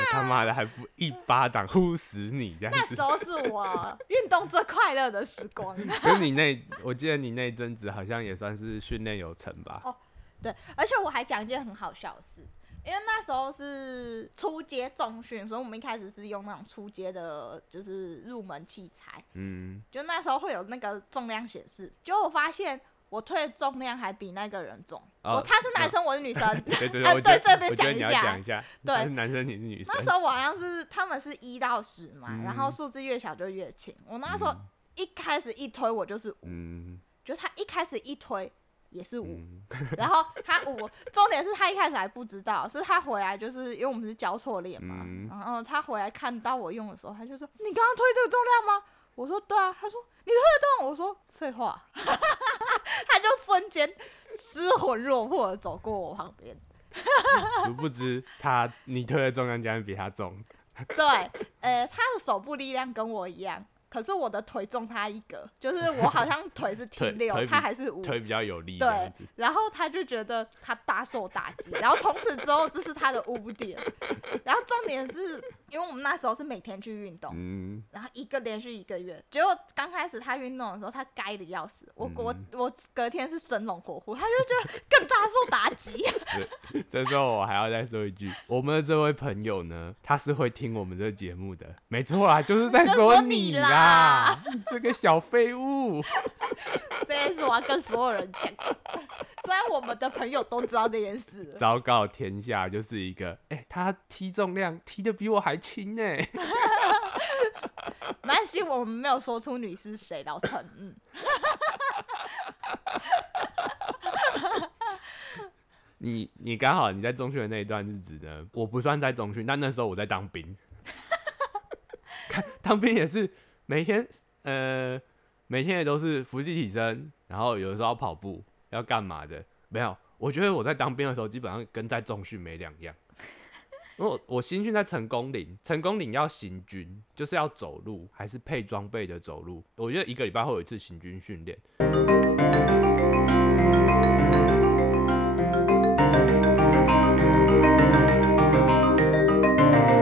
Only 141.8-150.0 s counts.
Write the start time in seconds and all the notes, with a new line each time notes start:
Already playing: C2
141.80 D#3 C5 D#5
141.92 D#4 G4
142.08 G3 C4 A#4 D#5
142.23 A#4 D#5
142.38 C2 D3 F4 C5 F5
142.53 C3 A4 F5
142.68 G3 F4 G4
142.83 D4 F5 G5
142.98 F4 G4 C5
143.13 C4 G5
143.28 C4 F4 F5
143.43 G4
143.58 F3 C5 F5
143.64 F4
143.73 F4 G4
143.88 G3 C4 F5
143.95 F4
144.03 A4 F5
144.18 D3 C5 F5
144.26 F4
144.33 C3 A4 F5
144.48 G3 G4
144.58 F4
144.63 D4 F5 G5
144.78 G4 C5
144.89 F4
144.94 C4 G5
145.08 C4 F4 F5
145.21 F4 G4
145.38 F3 C5 F5
145.52 F4 G4
145.68 G3 C4 A4 F5
145.83 A4 F5
145.98 C2 D3 D#4 A#4 C5 A#5
146.13 C3 G4 D#5
146.28 G3 D#4 G4 A#4
146.43 G4 D#5
146.58 D#3 D4 D#4 G4 G5
146.73 C3 C5 G5
146.88 C4 D#5 A#5
146.93 D#4
147.03 D#4 G4
147.18 D#3 A#4 C5
147.24 D#4
147.34 G4 D#5
147.48 G3 D#4 A#4
147.56 D#4
147.63 C4 D#5
147.78 D3 A#4 C5 A#5
147.87 D#4
147.93 C3 G4 D#5
148.08 G3 G4 A#4
148.18 D#4
148.23 G4 D#5
148.38 D#3 D4 G4 G5
148.49 D#4 C5
148.53 C3 G5
148.68 C4 D#5 A#5
148.80 D#4 G4
148.98 D#3 A#4 C5
149.12 D#4 G4 D#5
149.28 G3 D#4 A#4
149.43 C4 D#5
149.58 A#2 D3 D4 C5 D5 C6
149.73 C3 A#4 F5 A#5
149.88 A#3 D4 A#4 C5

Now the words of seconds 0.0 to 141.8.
他妈的还不一巴掌呼死你这样子那时。候是我运动最快乐的时光。可是你那，我记得你那一阵子好像也算是训练有成吧？哦对，而且我还讲一件很好笑的事，因为那时候是初阶重训，所以我们一开始是用那种初阶的，就是入门器材。嗯，就那时候会有那个重量显示，结果我发现我推的重量还比那个人重。哦我他是男生，我是女生。对对啊对，这边讲一下讲一下，对是男生你是女生那，时候我好像是他们是一到十嘛，嗯然后数字越小就越轻。我那时候一开始一推我就是五，嗯就他一开始一推也是五、嗯，然后他五，重点是他一开始还不知道，是他回来就是因为我们是交错练嘛，嗯然后他回来看到我用的时候，他就说：“你刚刚推这个重量吗？”我说：“对啊。”他说：“你推得动？”我说：“废话。”他就瞬间失魂落魄的走过我旁边。殊不知他你推的重量竟然比他重，对，呃，他的手部力量跟我一样，可是我的腿重他一个，就是我好像腿是 T 六，他还是五。腿比较有力对。，然后他就觉得他大受打击， 然后从此之后这是他的污点。然后重点是因为我们那时候是每天去运动，嗯，然后一个连续一个月，结果刚开始他运动的时候，他该的要死，我我嗯我隔天是生龙活虎，他就觉得更大受打击。这时候我还要再说一句，我们的这位朋友呢，他是会听我们这节目的，没错啦，就是在说你你啦啦，这个小废物。这件事我要跟所有人讲，虽然我们的朋友都知道这件事了，昭告天下，就是一个，哎、他踢重量踢的比我还轻呢。没关系，我们没有说出你是谁，老陈，嗯，你你刚好你在中学的那一段日子呢，我不算在中学，但那时候我在当兵。看当兵也是每天呃每天也都是伏地挺身，然后有的时候要跑步，要干嘛的？没有，我觉得我在当兵的时候基本上跟在中训没两样。因 为我我新训在成功岭，成功岭要行军，就是要走路，还是配装备的走路。我觉得一个礼拜会有一次行军训练。